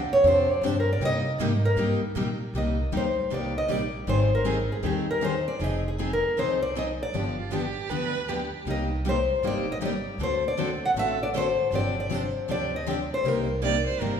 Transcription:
Already playing: upright bass D#2, steel-string acoustic guitar D5
0.13 steel-string acoustic guitar C#5
0.23 upright bass F2, steel-string acoustic guitar C3 F3 C4 D4 G4
0.28 steel-string acoustic guitar C5
0.51 steel-string acoustic guitar D5
0.61 upright bass G2, steel-string acoustic guitar C3 F3 C4 D4 G4
0.66 steel-string acoustic guitar C5
0.80 steel-string acoustic guitar A#4
0.93 steel-string acoustic guitar D5
1.00 upright bass C3, steel-string acoustic guitar C3 G3 A#3 D#4 G4
1.05 steel-string acoustic guitar D#5
1.38 upright bass G#2, steel-string acoustic guitar C3 G3 A#3 D#4 G4
1.65 steel-string acoustic guitar A#4
1.76 upright bass G2, steel-string acoustic guitar C3 G3 A#3 D#4 G4
2.01 muted upright bass stroke
2.15 upright bass A#2, steel-string acoustic guitar C3 G3 A#3 D#4 G4
2.54 upright bass C2, steel-string acoustic guitar C3 G3 A#3 D#4 G4 D#5
2.92 upright bass D2, steel-string acoustic guitar C3 G3 A#3 D#4 G4
2.97 steel-string acoustic guitar C5
3.30 upright bass C2, steel-string acoustic guitar C3 G3 A#3 D#4 G4 D5
3.58 steel-string acoustic guitar D#5
3.68 upright bass A#1, steel-string acoustic guitar C3 G3 A#3 D#4 G4 D5
4.07 upright bass G#1, steel-string acoustic guitar D#3 G3 C4 D#4 G#4 C5
4.35 steel-string acoustic guitar A#4
4.45 steel-string acoustic guitar D#3 G3 C4 D#4 G#4
4.72 steel-string acoustic guitar G#4
4.83 upright bass D#2, steel-string acoustic guitar D#3 G3 C4 D#4 G4 G#4
5.11 steel-string acoustic guitar A#4
5.21 steel-string acoustic guitar D#3 G3 C4 D#4 G#4 C5
5.48 steel-string acoustic guitar D5
5.59 upright bass F1, steel-string acoustic guitar F3 C4 D#4 G#4
5.64 steel-string acoustic guitar D#5
5.88 steel-string acoustic guitar G#4
5.99 steel-string acoustic guitar F3 C4 D#4 G#4
6.13 steel-string acoustic guitar A#4
6.36 upright bass C2, steel-string acoustic guitar F3 C4 D#4 G#4 C5
6.62 steel-string acoustic guitar D5
6.76 steel-string acoustic guitar F3 C4 D#4 G#4 D#5
7.03 steel-string acoustic guitar D5
7.13 upright bass G1, steel-string acoustic guitar D3 F3 B3 D4 G4
7.37 violin F4
7.52 steel-string acoustic guitar D3 F3 B3 D4 G4, violin G4
7.89 upright bass D2, steel-string acoustic guitar D3 F3 B3 D4 G4, violin B4
8.29 steel-string acoustic guitar D3 F3 B3 D4 G4, violin G4
8.65 upright bass C2, steel-string acoustic guitar C3 G3 A#3 D#4 G4
8.70 steel-string acoustic guitar D#5
9.05 steel-string acoustic guitar C3 G3 A#3 D#4 G4 C5
9.42 upright bass G1, steel-string acoustic guitar C3 G3 A#3 D#4 G4
9.47 steel-string acoustic guitar D5
9.72 steel-string acoustic guitar D#5
9.81 steel-string acoustic guitar C3 G3 A#3 D#4 G4
9.85 steel-string acoustic guitar D5
10.18 upright bass D2, steel-string acoustic guitar D3 A3 C4 F#4 A4
10.23 steel-string acoustic guitar C5
10.48 steel-string acoustic guitar D5
10.58 steel-string acoustic guitar D3 A3 C4 F#4 A4
10.85 steel-string acoustic guitar F#5
10.94 upright bass A1, steel-string acoustic guitar D3 A3 C4 F#4 A4
10.99 steel-string acoustic guitar E5
11.23 steel-string acoustic guitar D5
11.36 steel-string acoustic guitar D3 A3 C4 F#4 A4 C5
11.71 upright bass G1, steel-string acoustic guitar C3 F3 C4 D4 G4
11.75 steel-string acoustic guitar D5
12.00 steel-string acoustic guitar D5
12.09 steel-string acoustic guitar C3 F3 C4 D4 G4
12.14 steel-string acoustic guitar C5
12.48 upright bass D2, steel-string acoustic guitar C3 F3 C4 D4 G4 D5
12.76 steel-string acoustic guitar D#5
12.87 steel-string acoustic guitar C3 F3 C4 D4 G4
12.91 steel-string acoustic guitar D5
13.14 steel-string acoustic guitar C5
13.23 upright bass C2, steel-string acoustic guitar C3 G3 A#3 D#4 G4
13.28 steel-string acoustic guitar A#4
13.62 steel-string acoustic guitar C3 G3 A#3 D#4 G4, violin D5
13.87 violin C5
13.99 upright bass G1, steel-string acoustic guitar C3 G3 A#3 D#4 G4, violin A#4

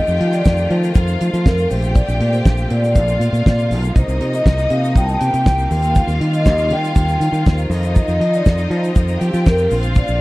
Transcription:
Already playing: string section D#3 F3 A3 C4 F4 G4 G5, vibraphone D#5
0.07 fingered electric bass F2, shaker
0.20 fingered electric bass F3, closed hi-hat
0.33 vibraphone D5, closed hi-hat, shaker
0.45 fingered electric bass F2, kick, snare, shaker
0.57 closed hi-hat, shaker
0.70 fingered electric bass F3, vibraphone C5, closed hi-hat
0.84 closed hi-hat, shaker
0.95 fingered electric bass F2, string section F4 F5, kick, closed hi-hat, shaker
1.08 shaker
1.21 fingered electric bass F3, closed hi-hat, shaker
1.33 fingered electric bass F3, closed hi-hat, shaker
1.46 fingered electric bass F2, vibraphone A#4, kick, snare, shaker
1.58 closed hi-hat, shaker
1.71 fingered electric bass A#1, string section C3 A#3 C4 G4 G5, vibraphone C5, open hi-hat, shaker
1.82 closed hi-hat, shaker
1.95 vibraphone D5, kick, closed hi-hat, shaker
2.08 fingered electric bass A#1, shaker
2.20 fingered electric bass A#2, closed hi-hat
2.33 vibraphone C5, closed hi-hat, shaker
2.45 fingered electric bass A#1, kick, snare, shaker
2.58 shaker
2.70 fingered electric bass A#2, vibraphone D5, closed hi-hat
2.84 closed hi-hat, shaker
2.95 fingered electric bass A#1, string section F4 F5, kick, closed hi-hat, shaker
3.08 closed hi-hat, shaker
3.20 fingered electric bass A#2, closed hi-hat, shaker
3.33 fingered electric bass A#2, closed hi-hat, shaker
3.46 fingered electric bass A#2, kick, snare, shaker
3.59 closed hi-hat, shaker
3.71 fingered electric bass B1, snare, open hi-hat, shaker
3.83 closed hi-hat, shaker
3.95 fingered electric bass C2, string section F3 C4 D#4 D#5, vibraphone C5, kick, closed hi-hat, shaker
4.08 fingered electric bass C2, closed hi-hat, shaker
4.20 fingered electric bass C3, closed hi-hat
4.33 vibraphone D#5, closed hi-hat, shaker
4.46 fingered electric bass C2, kick, snare, shaker
4.58 shaker
4.70 fingered electric bass C3, vibraphone F5, closed hi-hat
4.84 closed hi-hat, shaker
4.95 fingered electric bass C2, vibraphone G5, kick, closed hi-hat, shaker
5.05 vibraphone A5, shaker
5.12 vibraphone G5
5.21 fingered electric bass C3, string section G4 G5, closed hi-hat, shaker
5.34 fingered electric bass C3, closed hi-hat, shaker
5.46 fingered electric bass C2, vibraphone G5, kick, snare, shaker
5.58 shaker
5.71 fingered electric bass D#2, string section D#3 G3 F4 F5, snare, open hi-hat, shaker
5.82 closed hi-hat, shaker
5.95 vibraphone F5, kick, closed hi-hat, shaker
6.07 fingered electric bass D#2, closed hi-hat, shaker
6.20 fingered electric bass D#3, closed hi-hat
6.33 vibraphone D#5, closed hi-hat, shaker
6.46 fingered electric bass D#2, kick, snare, shaker
6.58 shaker
6.70 fingered electric bass D#3, vibraphone G5, closed hi-hat
6.84 closed hi-hat, shaker
6.96 fingered electric bass D#2, kick, closed hi-hat, shaker
7.08 closed hi-hat, shaker
7.20 fingered electric bass D#3, closed hi-hat, shaker
7.32 fingered electric bass D#3, closed hi-hat, shaker
7.46 fingered electric bass D#2, vibraphone C5, kick, snare, shaker
7.58 closed hi-hat, shaker
7.70 fingered electric bass F2, string section F3 C4 D#4 D#5, snare, open hi-hat, shaker
7.83 closed hi-hat, shaker
7.96 vibraphone D#5, kick, closed hi-hat, shaker
8.08 fingered electric bass F2, closed hi-hat, shaker
8.20 fingered electric bass F3, closed hi-hat
8.34 vibraphone D5, closed hi-hat, shaker
8.46 fingered electric bass F2, kick, snare, shaker
8.58 closed hi-hat, shaker
8.70 fingered electric bass F3, vibraphone C5, closed hi-hat
8.84 closed hi-hat, shaker
8.96 fingered electric bass F2, kick, closed hi-hat, shaker
9.08 shaker
9.20 fingered electric bass F3, string section G4 G5, closed hi-hat, shaker
9.34 fingered electric bass F3, closed hi-hat, shaker
9.46 fingered electric bass F2, vibraphone A#4, kick, snare, shaker
9.58 closed hi-hat, shaker
9.71 fingered electric bass A#1, string section D3 A#3 F4 F5, open hi-hat, shaker
9.83 closed hi-hat, shaker
9.95 vibraphone D5, kick, closed hi-hat, shaker
10.08 fingered electric bass A#1, shaker

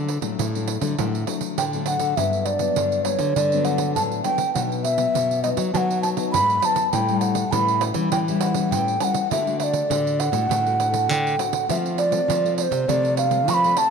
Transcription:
Already playing: nylon-string guitar D3
0.08 pandeiro
0.21 nylon-string guitar A2 F#3 A3 D4, pandeiro
0.39 nylon-string guitar A2, pandeiro
0.55 nylon-string guitar F#3 A3 D4, pandeiro
0.68 pandeiro
0.81 nylon-string guitar D3 F#3 A3 D4, pandeiro
0.98 nylon-string guitar A2 D3 F#3 A3 D4, pandeiro
1.15 pandeiro
1.27 nylon-string guitar F#3 A3 D4, pandeiro
1.41 pandeiro
1.58 nylon-string guitar A2 D3, flute G5, pandeiro
1.73 nylon-string guitar F#3 A3 D4, pandeiro
1.86 flute F#5, pandeiro
1.99 nylon-string guitar D3, pandeiro
2.17 nylon-string guitar G2 F#3 B3 D4, flute E5, pandeiro
2.33 pandeiro
2.46 flute D5, pandeiro
2.59 nylon-string guitar F#3 B3 D4, pandeiro
2.76 nylon-string guitar G2 D3, pandeiro
2.92 pandeiro
3.05 nylon-string guitar F#3 B3 D4, flute C#5, pandeiro
3.19 nylon-string guitar D3, pandeiro
3.36 nylon-string guitar G2 D3, flute D5, pandeiro
3.52 nylon-string guitar F#3 B3 D4, pandeiro
3.65 flute F#5, pandeiro
3.78 pandeiro
3.95 nylon-string guitar A2 D3 F#3 B3 D4, flute A5, pandeiro
4.12 pandeiro
4.24 nylon-string guitar F#3 B3 D4, flute G5, pandeiro
4.38 pandeiro
4.54 nylon-string guitar B2 F#3 B3 D#4, flute F#5, pandeiro
4.72 pandeiro
4.84 flute E5, pandeiro
4.97 nylon-string guitar F#3 B3, pandeiro
5.15 nylon-string guitar F#2 B2, pandeiro
5.31 pandeiro
5.43 nylon-string guitar F#3 B3 D#4, flute D#5, pandeiro
5.57 nylon-string guitar F#3, pandeiro
5.74 nylon-string guitar B2 F#3 B3 D#4, flute F#5 A5, pandeiro
5.90 pandeiro
6.02 flute A5, pandeiro
6.16 nylon-string guitar F#3 B3 D#4, pandeiro
6.32 nylon-string guitar F#2 G#2, flute B5, pandeiro
6.50 pandeiro
6.60 nylon-string guitar F#3 B3 D#4, flute B5, pandeiro
6.65 flute A5
6.76 pandeiro
6.92 nylon-string guitar A2 G3 C#4 E4, flute G5, pandeiro
7.09 nylon-string guitar G3 C#4 E4, pandeiro
7.20 flute F#5, pandeiro
7.35 pandeiro
7.51 nylon-string guitar A2 E3 G3 C#4 E4, flute B5, pandeiro
7.68 pandeiro
7.81 pandeiro
7.94 nylon-string guitar E3 G3 C#4 E4, pandeiro
8.12 nylon-string guitar A2 E3, flute G5, pandeiro
8.28 nylon-string guitar G3 C#4 E4, pandeiro
8.41 flute F#5, pandeiro
8.54 nylon-string guitar G3 C#4 E4, pandeiro
8.71 nylon-string guitar A2 E3, flute G5, pandeiro
8.88 pandeiro
9.00 nylon-string guitar G3 C#4 E4, flute F#5 A5, pandeiro
9.14 pandeiro
9.31 nylon-string guitar D3 A3 D4 F#4, flute E5, pandeiro
9.47 nylon-string guitar A3 D4 F#4, pandeiro
9.60 flute D5 E5, pandeiro
9.73 pandeiro
9.90 nylon-string guitar A2 D3 A3 D4 F#4, pandeiro
10.07 pandeiro
10.20 flute F#5, pandeiro
10.32 nylon-string guitar A2 A3 D4 F#4, pandeiro
10.49 nylon-string guitar A2 D3, pandeiro
10.66 nylon-string guitar A3 D4 F#4, pandeiro
10.80 pandeiro
10.92 nylon-string guitar A3 D4 F#4, pandeiro
11.09 nylon-string guitar A2 D3, flute G5, pandeiro
11.27 pandeiro
11.38 nylon-string guitar A3 D4 F#4, flute F#5, pandeiro
11.53 pandeiro
11.69 nylon-string guitar F3 A3 C4 F4, flute E5, pandeiro
11.86 pandeiro
11.98 flute D5, pandeiro
12.11 nylon-string guitar A3 C4 F4, pandeiro
12.28 nylon-string guitar C3 F3, pandeiro
12.44 nylon-string guitar A3 C4 F4, pandeiro
12.58 flute D5, pandeiro
12.62 flute C5
12.71 nylon-string guitar C3, pandeiro
12.87 nylon-string guitar C3 F3 A3 C4 F4, flute D5, pandeiro
13.05 pandeiro
13.17 flute F5, pandeiro
13.30 nylon-string guitar A3 C4 F4, pandeiro
13.48 nylon-string guitar C3 F3, flute C#6, pandeiro
13.54 flute B5
13.64 nylon-string guitar A3 C4 F4, pandeiro
13.77 flute A5, pandeiro

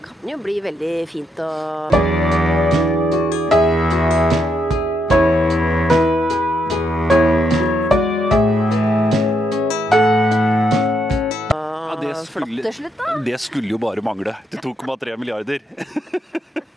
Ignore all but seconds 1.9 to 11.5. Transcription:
1.92 cello E2, nylon-string guitar E3 B3 D4 G#4, felt piano F#3, upright piano G#4 D5, kick, closed hi-hat
2.32 nylon-string guitar B3, closed hi-hat
2.71 felt piano E3, nylon-string guitar D4, snare, closed hi-hat
3.12 nylon-string guitar F#4, closed hi-hat
3.32 nylon-string guitar G#4
3.51 cello E2, nylon-string guitar G#4, upright piano G#4 E5, closed hi-hat
3.90 nylon-string guitar F#4, closed hi-hat
4.11 nylon-string guitar G#4
4.30 nylon-string guitar D4, snare, closed hi-hat
4.71 nylon-string guitar G#4, kick, closed hi-hat
5.10 cello E2, nylon-string guitar E3 C#4 E4 G#4, upright piano E4 C#5, kick, closed hi-hat
5.50 closed hi-hat
5.90 nylon-string guitar E4, upright piano E4 B4, snare, closed hi-hat
6.30 nylon-string guitar G#4, closed hi-hat
6.68 cello E2, nylon-string guitar G#4, closed hi-hat
7.10 felt piano B3, upright piano E4 C#5, nylon-string guitar G#4, closed hi-hat
7.36 felt piano E4
7.50 nylon-string guitar F#3, snare, closed hi-hat
7.60 felt piano F#4
7.91 nylon-string guitar G#3, upright piano F#4 D5, kick, closed hi-hat
8.31 nylon-string guitar A2, cello A2, upright piano G#4 E5, kick, closed hi-hat
8.71 nylon-string guitar E3, closed hi-hat
9.11 nylon-string guitar C#4, snare, closed hi-hat
9.51 nylon-string guitar C#4, closed hi-hat
9.70 nylon-string guitar E4
9.90 cello A2, upright piano A4 F#5, closed hi-hat
10.31 nylon-string guitar E4, closed hi-hat
10.71 nylon-string guitar C#4, snare, closed hi-hat
11.10 nylon-string guitar C#4, kick, closed hi-hat
11.31 nylon-string guitar E4

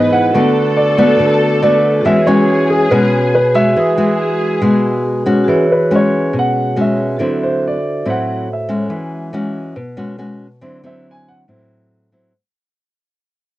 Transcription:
Already playing: nylon-string guitar G#2 E3 B3 D#4, vibraphone G#4 B4 D#5, violin section B4, grand piano D#5
0.10 vibraphone E4 G#4 B4 D#5, grand piano F#5
0.30 vibraphone F#4 A4, violin section A4
0.34 nylon-string guitar D3 A3 B3 F#4, vibraphone D5 C#6
0.77 grand piano D5
0.97 nylon-string guitar A3 B3 F#4, grand piano D5
1.19 nylon-string guitar D3
1.62 nylon-string guitar A3 B3 F#4, grand piano D5
2.01 nylon-string guitar E3, vibraphone F#4 G#4
2.05 nylon-string guitar G#3 C#4 F#4, violin section G#4, vibraphone B4 C#5, grand piano E5
2.27 nylon-string guitar G#3 C#4 F#4, grand piano C#5
2.70 grand piano G#4
2.91 nylon-string guitar B2 G#3 C#4 F#4, grand piano B4
3.34 grand piano B4
3.54 nylon-string guitar G#3 F#4, grand piano E5
3.73 nylon-string guitar E3, vibraphone F#4 G#4 B4, violin section G#4
3.79 vibraphone D#6
3.97 nylon-string guitar G#3 F#4
4.62 nylon-string guitar B2 G#3 F#4
5.26 nylon-string guitar G#3 C#4 F#4
5.44 nylon-string guitar E3, vibraphone F#4 G#4 B4
5.50 vibraphone C#5
5.72 grand piano B4
5.91 nylon-string guitar G#3 C#4 F#4
5.96 grand piano C#5
6.33 nylon-string guitar B2
6.39 grand piano F#5
6.76 nylon-string guitar G#3 C#4 F#4
6.81 grand piano E5
6.96 vibraphone F#4 G#4 B4 C#5
7.16 nylon-string guitar D3 F#3 C4, vibraphone F#4 A4 C5
7.21 nylon-string guitar E4, vibraphone E5
7.43 grand piano C5
7.67 grand piano D5
8.05 nylon-string guitar A2 F#3 C4 E4
8.10 grand piano F#5
8.53 grand piano E5
8.69 nylon-string guitar G#3 C#4 F#4
8.90 nylon-string guitar E3
9.33 nylon-string guitar G#3 C#4 F#4
9.76 nylon-string guitar B2
9.97 nylon-string guitar G#3 C#4 F#4
10.18 nylon-string guitar G#3 C#4 F#4
10.61 nylon-string guitar D3 F#3 C4 E4
10.84 nylon-string guitar F#3 C4 E4, grand piano E5
11.11 grand piano G#5
11.28 grand piano F#5
11.48 nylon-string guitar A2 F#3 C4 E4
12.12 nylon-string guitar F#3 C4 E4

